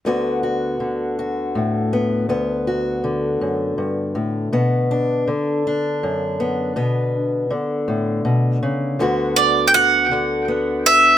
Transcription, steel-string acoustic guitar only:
\new Staff \with { instrumentName = "Steel-string acoustic guitar" } { \clef bass \time 6/8 \key d \major \tempo 4. = 54 << { <d b fis'>8 fis'4 fis'4 b8 | b8 fis'2~ fis'8 | b8 d'4 d'4 b8 | b2. |
<d b fis'>4 fis'4 b4 | } \\ { d,4 d4 a,4 | d,4 d8 fis,8 g,8 a,8 | b,4 d4 fis,4 | b,4 d8 a,8 b,8 cis8 |
d,4. d4. | } >> }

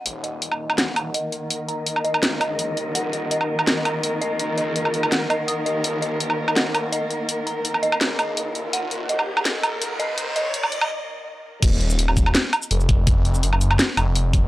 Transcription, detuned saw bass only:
\new Staff \with { instrumentName = "Detuned saw bass" } { \clef bass \time 4/4 \key ees \minor \tempo 4 = 166 ees,,2. r4 | r2 des,4. ees,,8 | ees,,2. f,,4~ | f,,8 des,4. r4. ees,8 |
ees,,2. r4 | r2 des,4. ees,,8 | ees,,2. des,4~ | des,4 ees,,4 r2 |
ees,,2 r4 f,,4~ | f,,4 ges,,4 r8 f,,4. | }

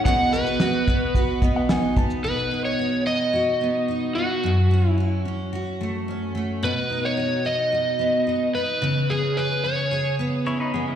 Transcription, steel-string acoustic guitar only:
\new Staff \with { instrumentName = "Steel-string acoustic guitar" } { \time 4/4 \key b \mixolydian \tempo 4 = 110 <b, fis'>8 b8 fis'8 b8 fis'8 b8 dis'8 b8 | b,8 dis'8 fis'8 dis'8 fis'8 b8 dis'8 b8 | fis,8 cis'8 fis'8 cis'8 fis'8 a8 cis'8 a8 | b,8 dis'8 fis'8 dis'8 fis'8 b8 dis'8 b8 |
cis8 cis'8 gis'8 cis'8 gis'8 b8 cis'8 b8 | }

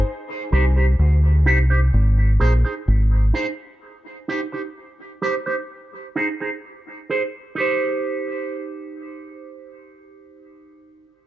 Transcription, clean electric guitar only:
\new Staff \with { instrumentName = "Clean electric guitar" } { \time 4/4 \key c \minor \tempo 4 = 64 r8 <ees' g' c''>16 <ees' g' c''>16 r8 <ees' g' c''>16 <ees' g' c''>16 r8 <ees' aes' c''>16 <ees' aes' c''>16 r8 <ees' aes' c''>16 r16 | r8 <ees' g' c''>16 <ees' g' c''>16 r8 <ees' g' c''>16 <ees' g' c''>16 r8 <ees' aes' c''>16 <ees' aes' c''>16 r8 <ees' aes' c''>16 r16 | <ees' g' c''>1 | }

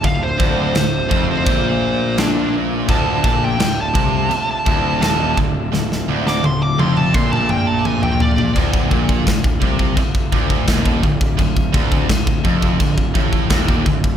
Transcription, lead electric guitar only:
\new Staff \with { instrumentName = "Lead electric guitar" } { \time 4/4 \key d \minor \tempo 4 = 85 f''16 c''4. c''4~ c''16 d'8 r8 | a''8 a''16 g''8 a''4 a''8. a''8 r8 | r8. d'''16 c'''16 d'''16 c'''16 a''16 c'''16 a''16 g''16 a''16 gis''16 g''16 d''8 | r1 |
r1 | }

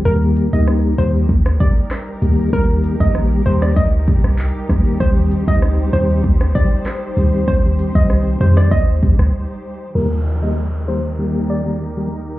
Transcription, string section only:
\new Staff \with { instrumentName = "String section" } { \time 4/4 \key ees \major \tempo 4 = 97 << { bes'1~ | bes'1 | c''1~ | c''1 |
bes'1 | } \\ { <g ees' g'>1~ | <g ees' g'>1~ | <g ees' g'>1~ | <g ees' g'>1 |
<ees ees' g'>1 | } >> }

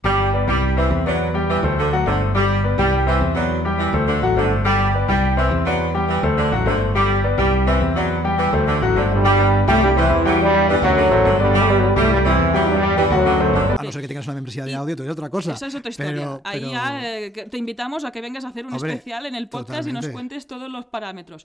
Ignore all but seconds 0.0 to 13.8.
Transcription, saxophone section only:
\new Staff \with { instrumentName = "Saxophone section" } { \clef bass \time 4/4 \key g \major \tempo 4 = 209 g4. g4 e4 fis8~ | fis4 e4 d4 d4 | g4. g4 e4 fis8~ | fis4 e4 d4 d4 |
g4. g4 e4 fis8~ | fis4 e4 d4 d4 | g4. g4 e4 fis8~ | fis4 e4 d4 d4 |
g4. g4 e4 fis8~ | fis4 e4 d4 d4 | g4. g4 e4 fis8~ | fis4 e4 d4 d4 | }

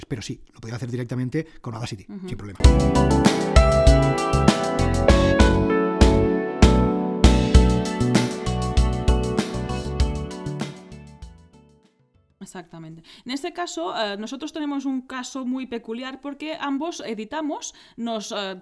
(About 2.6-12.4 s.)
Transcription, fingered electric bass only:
\new Staff \with { instrumentName = "Fingered electric bass" } { \clef bass \time 4/4 \key b \minor \tempo 4 = 98 cis,8 cis,8 r8 cis,8 cis8 r16 cis,16 r8 eis,,8 | fis,,8 fis,,8 r8 fis,,8 r8 b,,8 r8 b,,8 | b,,8 r16 b,8 r16 b,,8 b,,8 b,,8 r16 b,,16 c,16 cis,16 | d,8 r16 d8 r16 d,8 e,8 d,8 r8 cis,8 | }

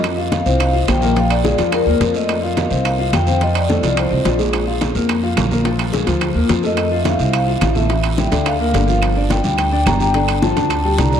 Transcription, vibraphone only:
\new Staff \with { instrumentName = "Vibraphone" } { \time 4/4 \key f \mixolydian \tempo 4 = 214 ees''8 r8 f''4 f''4 g''4 | f''8 d''4. bes'4. ees''8~ | ees''8 r8 f''4 f''4 g''4 | ees''8 d''4. c''4. r8 |
r1 | r2. r8 ees''8~ | ees''8. e''16 f''4 f''4 r8 e''8~ | e''4 g''4 f''4. f''8~ |
f''8 r8 g''4 g''4 bes''8 g''8~ | g''8 r8 a''4 a''4 bes''8 d''8 | }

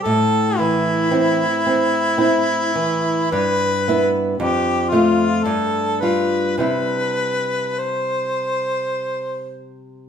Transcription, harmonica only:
\new Staff \with { instrumentName = "Harmonica" } { \time 3/4 \key c \major \tempo 4 = 54 a'8 e'2~ e'8 | b'8. r16 g'8 f'8 a'8 b'8 | b'4 c''4. r8 | }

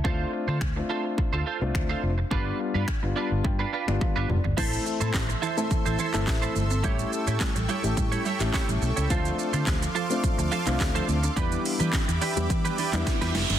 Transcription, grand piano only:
\new Staff \with { instrumentName = "Grand piano" } { \time 4/4 \key a \minor \tempo 4 = 106 << { r1 | r4. a''8 g''4 f''8 d''8 | r1 | r1 |
r1 | r1 | } \\ { <a c' d' f'>8. r8 <a c' d' f'>4 r8 <a c' d' f'>8. r8 | <g b d' f'>8. r8 <g b d' f'>4 r8 <g b d' f'>8. r8 | <a c' e' a'>4~ <a c' e' a'>16 r8 <a c' e' a'>8. r16 <a c' e' a'>8. r8 | <a cis' e' g'>4~ <a cis' e' g'>16 r8 <a cis' e' g'>8. r16 <a cis' e' g'>8. r8 |
<a c' d' f'>4~ <a c' d' f'>16 r8 <a c' d' f'>8. r16 <a c' d' f'>8. r8 | <g b d' e'>4~ <g b d' e'>16 r8 <g b d' g'>8. r16 <g b d' e'>8. r8 | } >> }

